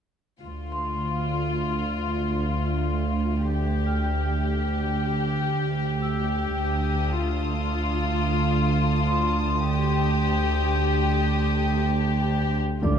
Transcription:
0.42 double bass section D2, cello section D2, violin section F4
0.72 vibraphone C6
3.54 violin section G4
3.86 vibraphone F6
6.02 vibraphone E6
6.59 double bass section D2, cello section D2, violin section A5 D#6
7.24 violin section F4
9.07 vibraphone C6
9.71 violin section G4
12.82 cello section D2 D3, double bass section D2, violin section F4, vibraphone D5 D6, impact

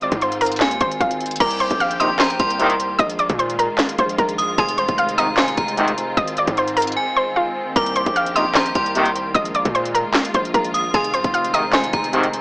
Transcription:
Already playing: 808-style bass G#1, string section D#3 G#3 C4 F4
0.01 synth pluck D5 D6, closed hi-hat
0.12 808-style bass G#2, kick, closed hi-hat
0.21 synth pluck C5 C6, closed hi-hat
0.32 closed hi-hat
0.41 synth pluck A#4 A#5, closed hi-hat, open hi-hat
0.46 closed hi-hat
0.52 closed hi-hat
0.56 closed hi-hat
0.60 808-style bass D#2, synth bell G#5, snare, clap, closed hi-hat
0.71 closed hi-hat
0.81 808-style bass G#1, synth pluck C5 C6, kick, closed hi-hat
0.91 closed hi-hat
1.00 808-style bass G#1, synth pluck F4 F5, kick, closed hi-hat
1.11 closed hi-hat
1.21 closed hi-hat
1.26 closed hi-hat
1.31 closed hi-hat
1.36 closed hi-hat
1.40 808-style bass C2, string section D#3 A#3 C4 G4, synth pluck A#4 A#5, synth bell D6, kick, closed hi-hat, crash
1.51 closed hi-hat
1.60 synth pluck C5 C6, closed hi-hat
1.71 808-style bass A#1, kick, closed hi-hat
1.80 synth pluck F5 F6, closed hi-hat
1.91 closed hi-hat
2.00 brass ensemble A#2 C3 D#3, synth pluck D#5 D#6, synth bell C6, closed hi-hat
2.19 synth pluck C5 C6, synth bell A#5, snare, clap, closed hi-hat
2.30 closed hi-hat
2.40 808-style bass C2, synth bell C6, kick, closed hi-hat
2.50 closed hi-hat
2.60 brass ensemble A#2 C3 D#3, closed hi-hat
2.70 closed hi-hat
2.80 closed hi-hat
2.99 808-style bass A#1, string section G#3 F4, synth pluck D#5 D#6, kick, closed hi-hat
3.10 closed hi-hat
3.19 synth pluck D5 D6, closed hi-hat
3.29 808-style bass A#2, kick, closed hi-hat
3.39 synth pluck C5 C6, closed hi-hat
3.50 closed hi-hat
3.59 synth pluck A#4 A#5, closed hi-hat
3.78 snare, clap, closed hi-hat
3.89 closed hi-hat
3.98 808-style bass A#1, synth pluck C5 C6, kick, closed hi-hat
4.09 closed hi-hat
4.18 808-style bass A#1, synth pluck A#4 A#5, kick, closed hi-hat
4.29 closed hi-hat
4.38 synth bell D#6, closed hi-hat
4.58 808-style bass F1, string section C4, synth pluck G#4 G#5, synth bell C6, kick, closed hi-hat
4.69 closed hi-hat
4.78 808-style bass D#1, synth pluck C5 C6, closed hi-hat
4.88 808-style bass F1, kick, closed hi-hat
4.98 synth pluck F5 F6, closed hi-hat
5.09 closed hi-hat
5.18 brass ensemble G#2 C3 D#3, synth pluck D#5 D#6, synth bell A#5, closed hi-hat
5.37 synth pluck C5 C6, synth bell G#5, snare, clap, closed hi-hat
5.48 closed hi-hat
5.57 808-style bass F1, synth bell A#5, kick, closed hi-hat
5.68 closed hi-hat
5.77 brass ensemble G#2 C3 D#3, closed hi-hat
5.88 closed hi-hat
5.98 closed hi-hat
6.17 808-style bass G#1, synth pluck D#5 D#6, kick, closed hi-hat
6.28 closed hi-hat
6.37 synth pluck D5 D6, closed hi-hat
6.47 808-style bass G#2, kick, closed hi-hat
6.57 synth pluck C5 C6, closed hi-hat
6.68 closed hi-hat
6.77 synth pluck A#4 A#5, closed hi-hat, open hi-hat
6.82 closed hi-hat
6.87 closed hi-hat
6.92 closed hi-hat
6.97 synth bell G#5
7.17 synth pluck C5 C6
7.36 synth pluck F4 F5
7.76 808-style bass C2, string section A#3 G4, synth pluck A#4 A#5, synth bell D6, kick, closed hi-hat
7.86 closed hi-hat
7.96 synth pluck C5 C6, closed hi-hat
8.06 808-style bass A#1, kick, closed hi-hat
8.16 synth pluck F5 F6, closed hi-hat
8.26 closed hi-hat
8.36 brass ensemble A#2 C3 D#3, synth pluck D#5 D#6, synth bell C6, closed hi-hat
8.55 synth pluck C5 C6, synth bell A#5, snare, clap, closed hi-hat
8.66 closed hi-hat
8.75 808-style bass C2, synth bell C6, kick, closed hi-hat
8.86 closed hi-hat
8.95 brass ensemble A#2 C3 D#3, closed hi-hat
9.06 closed hi-hat
9.16 closed hi-hat
9.35 808-style bass A#1, string section G#3 F4, synth pluck D#5 D#6, kick, closed hi-hat
9.45 closed hi-hat
9.55 synth pluck D5 D6, closed hi-hat
9.65 808-style bass A#2, kick, closed hi-hat
9.75 synth pluck C5 C6, closed hi-hat
9.85 closed hi-hat
9.95 synth pluck A#4 A#5, closed hi-hat
10.14 snare, clap, closed hi-hat
10.25 closed hi-hat
10.34 808-style bass A#1, synth pluck C5 C6, kick, closed hi-hat
10.45 closed hi-hat
10.54 808-style bass A#1, synth pluck A#4 A#5, kick, closed hi-hat
10.64 closed hi-hat
10.74 synth bell D#6, closed hi-hat
10.94 808-style bass F1, string section D#3 G#3 C4, synth pluck G#4 G#5, synth bell C6, kick, closed hi-hat
11.04 closed hi-hat
11.14 808-style bass D#1, synth pluck C5 C6, closed hi-hat
11.24 808-style bass F1, kick, closed hi-hat
11.34 synth pluck F5 F6, closed hi-hat
11.44 closed hi-hat
11.54 brass ensemble G#2 C3 D#3, synth pluck D#5 D#6, synth bell A#5, closed hi-hat
11.73 synth pluck C5 C6, synth bell G#5, snare, clap, closed hi-hat
11.84 closed hi-hat
11.93 808-style bass F1, synth bell A#5, kick, closed hi-hat
12.04 closed hi-hat
12.13 brass ensemble G#2 C3 D#3, closed hi-hat
12.23 closed hi-hat
12.33 closed hi-hat

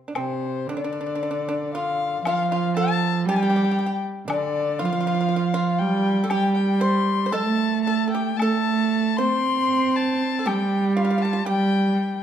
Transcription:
0.08 pipa D4
0.15 cello C3, pipa C4, violin C5, high woodblock
0.67 cello D3, pipa D4, violin D5
0.77 pipa D4
0.84 pipa D4
0.93 pipa D4
1.01 pipa D4
1.06 pipa D4
1.15 pipa D4
1.23 pipa D4
1.31 pipa D4
1.49 pipa D4
1.74 pipa F4, violin F5
2.23 cello F3, pipa F4, violin F5, high woodblock
2.51 pipa F4, violin F5
2.77 pipa A4, violin A5
3.25 cello G3, pipa G4, violin G5
3.36 pipa G4
3.42 pipa G4
3.50 pipa G4
3.56 pipa G4
3.64 pipa G4
3.71 pipa G4
3.79 pipa G4
3.86 pipa G4
4.27 cello D3, pipa D4, violin D5, high woodblock
4.79 cello F3, pipa F4, violin F5
4.85 pipa F4
4.92 pipa F4
5.01 pipa F4
5.07 pipa F4
5.15 pipa F4
5.21 pipa F4
5.29 pipa F4
5.36 pipa F4
5.54 pipa F4
5.78 cello G3, violin G5
6.24 pipa A4
6.29 cello G3, pipa G4, violin G5, high woodblock
6.54 violin G5
6.80 pipa C5, violin C6
7.26 pipa C5
7.31 cello A3, pipa A4, violin A5, low woodblock
7.84 pipa A4, violin A5
8.08 pipa A4, violin G5
8.15 pipa G4
8.37 cello A3, violin A5, high woodblock
8.42 pipa A4
9.17 cello C4, pipa C5, violin C6
9.96 violin A5
10.39 pipa A4
10.46 cello G3, pipa G4, violin G5, high woodblock
10.97 pipa F4, violin F5
11.05 pipa F4
11.11 pipa F4
11.18 pipa F4, violin A5
11.25 pipa F4
11.33 pipa F4
11.46 cello G3, pipa G4, violin G5

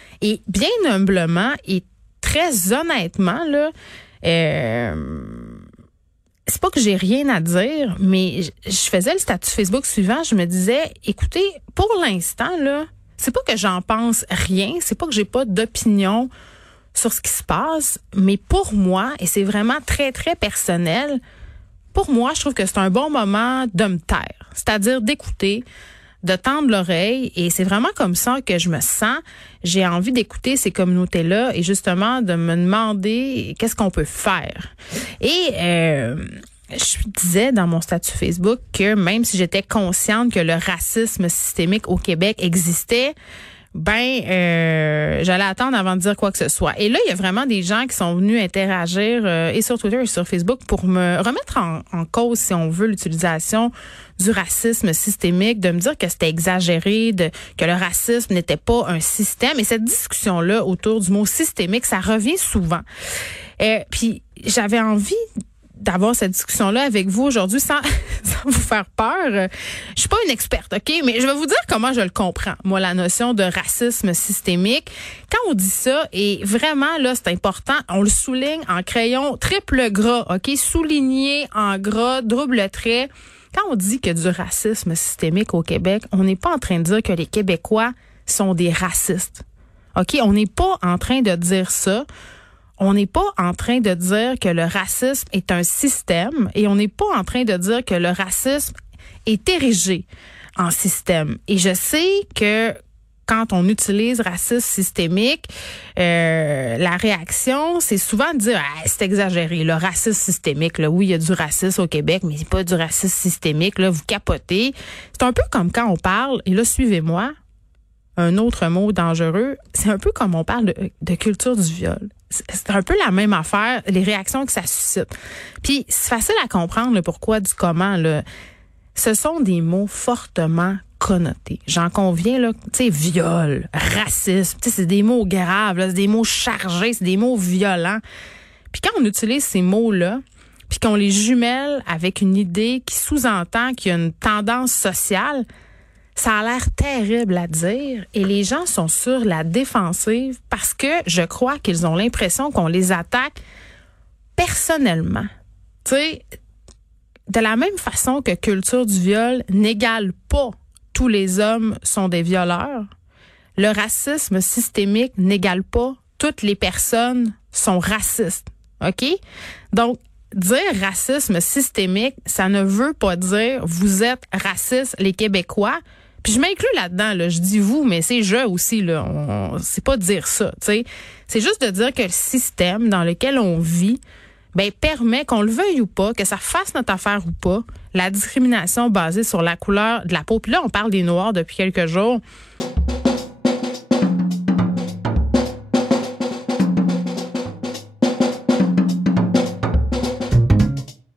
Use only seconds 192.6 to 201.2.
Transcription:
192.77 kick
192.88 snare
193.05 snare
193.16 hi-hat pedal
193.45 snare
193.62 snare
193.74 hi-hat pedal
193.91 snare
194.02 high tom
194.19 high tom
194.30 hi-hat pedal
194.48 high tom
194.58 floor tom
194.76 snare
194.87 hi-hat pedal
195.05 floor tom
195.16 kick
195.34 snare
195.45 hi-hat pedal
195.74 snare
195.91 snare
196.02 snare, hi-hat pedal
196.20 snare
196.31 snare
196.48 snare
196.60 hi-hat pedal, high tom
196.77 high tom
196.88 snare
197.06 snare
197.17 snare, hi-hat pedal
197.34 snare
197.45 floor tom
197.63 snare
197.74 hi-hat pedal
198.02 snare
198.20 snare
198.31 hi-hat pedal
198.49 snare
198.60 high tom
198.78 high tom
198.88 hi-hat pedal
199.06 high tom
199.17 floor tom
199.34 snare
199.45 hi-hat pedal
199.63 floor tom
199.74 kick
199.92 snare
200.03 snare, hi-hat pedal
200.20 snare
200.31 upright bass A#2, closed hi-hat
200.50 upright bass G#2
200.59 upright bass C#3, closed hi-hat
200.77 closed hi-hat
200.88 closed hi-hat

